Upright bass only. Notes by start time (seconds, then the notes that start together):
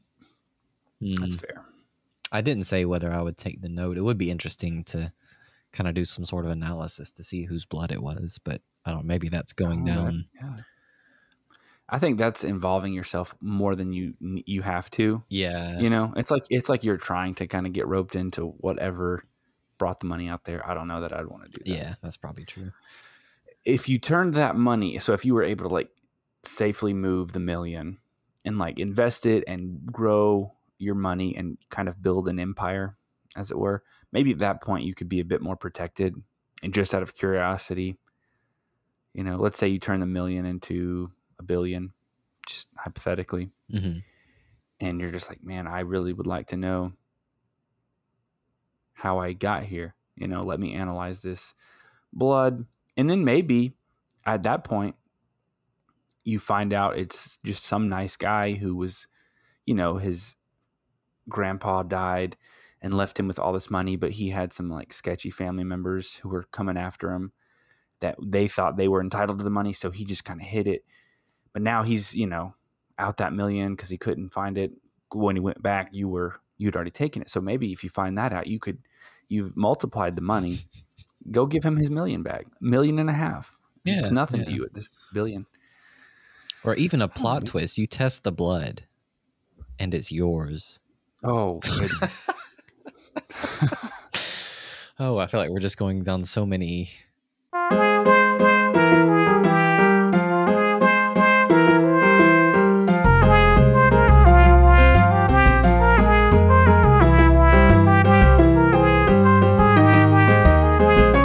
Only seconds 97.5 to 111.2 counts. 103.04 F1
103.56 C2
104.08 C2
104.94 G2
105.29 C2
105.46 A#1
106.31 F2
106.83 C2
107.69 G2
108.21 C2
109.07 G2
109.59 G#2
110.45 D#2
110.96 A#1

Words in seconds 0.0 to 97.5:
hmm. that's fair. I didn't say whether I would take the note. It would be interesting to kind of do some sort of analysis to see whose blood it was, but I don't know, maybe that's going Oh, down. yeah. I think that's involving yourself more than you you have to. Yeah. You know, it's like it's like you're trying to kind of get roped into whatever brought the money out there. I don't know that I'd want to do that. Yeah, that's probably true. If you turned that money, so if you were able to like safely move the million and like invest it and grow your money and kind of build an empire, as it were, maybe at that point you could be a bit more protected and just out of curiosity. You know, let's say you turn a million into a billion, just hypothetically hmm and you're just like, man, I really would like to know how I got here. You know, let me analyze this blood. And then maybe at that point, you find out it's just some nice guy who was, you know, his grandpa died and left him with all this money, but he had some like sketchy family members who were coming after him that they thought they were entitled to the money. So he just kind of hid it. But now he's, you know, out that million because he couldn't find it when he went back you were you'd already taken it so maybe if you find that out you could you've multiplied the money go give him his million back million and a half Yeah, it's Yeah, nothing to you at this billion Or even a plot hmm. twist. You test the blood and it's yours. oh goodness Oh, I feel like we're just going down so many